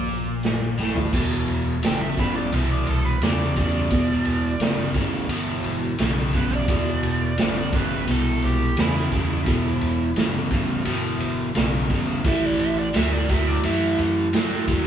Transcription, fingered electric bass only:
Already playing: A#1
0.78 A1
1.13 E1
1.49 E1
1.83 A1
2.17 A1
2.52 C2
2.87 C2
3.22 E2
3.56 E2
3.91 E1
4.26 E1
4.60 G1
4.95 G1
5.29 G1
5.63 G1
5.98 B1
6.33 B1
6.68 E1
7.03 E1
7.38 A1
7.73 A1
8.07 C2
8.42 C2
8.77 E2
9.12 E2
9.46 E1
9.82 E1
10.17 G1
10.51 G1
10.87 G1
11.21 G1
11.56 B1
11.90 G#1
12.25 A1
12.60 A1
12.95 D2
13.28 D2
13.64 F#2
13.99 F#2
14.33 A2
14.68 D#2

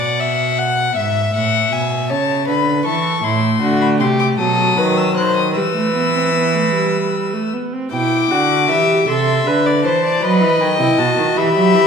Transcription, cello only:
Already playing: B2
0.96 G#2
1.35 A2
1.72 B2
2.10 C#3
2.48 D3
2.86 E3
3.24 A2
3.62 D3
4.00 C3
4.39 B2
4.78 D#3
5.17 D#3
5.56 E3
7.92 B2
8.31 D3
8.70 E3
9.08 C3
9.46 D3
9.84 E3
10.23 F#3
10.41 E3
10.60 D#3
10.79 C3
10.98 B2
11.17 D#3
11.36 E3
11.55 F#3
11.74 E3

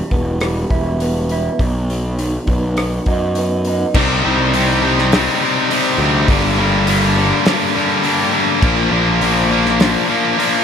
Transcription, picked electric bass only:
0.12 E1
0.70 E1
1.59 B1
2.47 B1
3.06 F#2
3.95 C2
4.25 C2
5.98 D2
6.29 G1
8.62 A#1
8.91 A#1

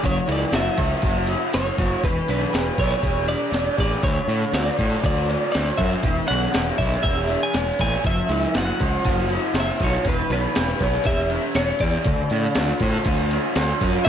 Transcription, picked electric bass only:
0.04 F#1
0.28 C#2
0.52 F#1
0.78 C#2
1.03 F#1
1.55 F#1
1.78 F#1
2.04 E1
2.29 B1
2.54 E1
2.78 B1
3.03 E1
3.52 E1
3.79 A1
4.03 D2
4.28 A2
4.53 D2
4.79 A2
5.04 D2
5.55 D2
5.79 F#2
6.03 E1
6.31 B1
6.55 E1
6.80 B1
7.04 E1
7.55 E1
7.80 A1
8.05 F#1
8.29 C#2
8.55 F#1
8.81 C#2
9.05 F#1
9.54 F#1
9.81 B1
10.05 E1
10.30 B1
10.57 E1
10.81 B1
11.06 E1
11.55 E1
11.81 E2
12.06 D2
12.31 A2
12.56 D2
12.81 A2
13.06 D2
13.56 D2
13.82 F#2

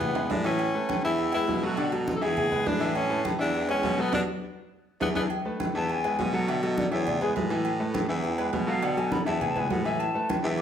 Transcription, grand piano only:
Already playing: E3 E4 E5
0.16 G#3 G#4 B4
0.45 E3 E4 E5
0.75 A3 A4 B4
1.04 E3 E4 E5
1.34 G#3 G#4 B4
1.63 F#3 F#4 A4
1.78 D3 D4 D5
1.92 F#3 F#4 A4
2.21 E3 E4 E5
2.51 G#3 G#4 B4
2.80 E3 E4 E5
3.10 A3 A4 B4
3.39 E3 E4 E5
3.68 G#3 G#4 B4
3.98 F#3 F#4 A4
4.12 B3 D4 F#4
5.00 D4 E4 G#4
5.15 D4 E4 G#4
5.45 A3 A4 B4
5.75 E3 E4 E5
6.04 G#3 G#4 B4
6.33 F#3 F#4 A4
6.48 D3 D4 D5
6.62 F#3 F#4 A4
6.91 E3 E4 E5
7.22 G#3 G#4 B4
7.50 E3 E4 E5
7.79 A3 A4 B4
8.09 E3 E4 E5
8.38 G#3 G#4 B4
8.67 F#3 F#4 A4
8.82 D3 D4 D5
8.97 F#3 F#4 A4
9.26 E3 E4 E5
9.55 G#3 G#4 B4
9.85 E3 E4 E5
10.14 A3 A4 B4
10.44 E3 E4 E5

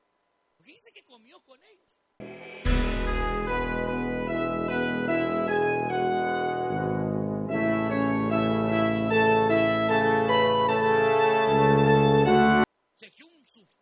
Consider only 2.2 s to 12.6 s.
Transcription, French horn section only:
2.65 B3
3.07 G#3
3.48 B3
3.89 B3
4.29 E4
4.69 B3
5.08 E4
5.47 G#4
5.89 F#4
7.50 E4
7.90 C#4
8.31 E4
8.70 E4
9.10 A4
9.50 E4
9.89 A4
10.29 B4
10.68 A4
11.86 A4
12.26 F#4

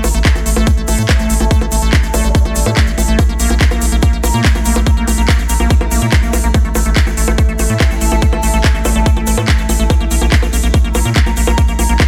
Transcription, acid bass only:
0.04 A3
0.14 A3
0.25 A3
0.35 A3
0.46 A3
0.56 A3
0.67 A3
0.77 A3
0.88 A3
0.98 A3
1.09 A3
1.19 A3
1.30 A3
1.40 A3
1.51 A3
1.61 A3
1.72 A3
1.82 A3
1.93 A3
2.03 A3
2.14 A3
2.24 A3
2.35 A3
2.45 A3
2.56 A3
2.66 A3
2.77 A3
2.87 A3
2.98 A3
3.08 A3
3.19 A#3
3.29 A#3
3.40 A#3
3.50 A#3
3.61 A#3
3.71 A#3
3.82 A#3
3.92 A#3
4.03 A#3
4.13 A#3
4.24 A#3
4.34 A#3
4.45 A#3
4.55 A#3
4.66 A#3
4.76 A#3
4.87 A#3
4.97 A#3
5.07 A#3
5.18 A#3
5.28 A#3
5.39 A#3
5.49 A#3
5.60 A#3
5.70 A#3
5.81 A#3
5.91 A#3
6.02 A#3
6.12 A#3
6.23 A#3
6.33 A#3
6.44 A#3
6.54 A3
6.65 A3
6.75 A3
6.86 A3
6.96 A3
7.07 A3
7.17 A3
7.28 A3
7.38 A3
7.49 A3
7.59 A3
7.70 A3
7.80 A3
7.91 A3
8.01 A3
8.12 A3
8.22 A3
8.33 A3
8.43 A3
8.54 A3
8.64 A3
8.75 A3
8.85 A3
8.96 A3
9.06 A3
9.17 A3
9.27 A3
9.38 A3
9.48 A3
9.59 A3
9.69 A3
9.79 A3
9.90 A#3
10.00 A#3
10.11 A#3
10.21 A#3
10.32 A#3
10.42 A#3
10.53 A#3
10.63 A#3
10.74 A#3
10.84 A#3
10.95 A#3
11.05 A#3
11.16 A#3
11.26 A#3
11.37 A#3
11.47 A#3
11.58 A#3
11.68 A#3
11.79 A#3
11.89 A#3
12.00 A#3

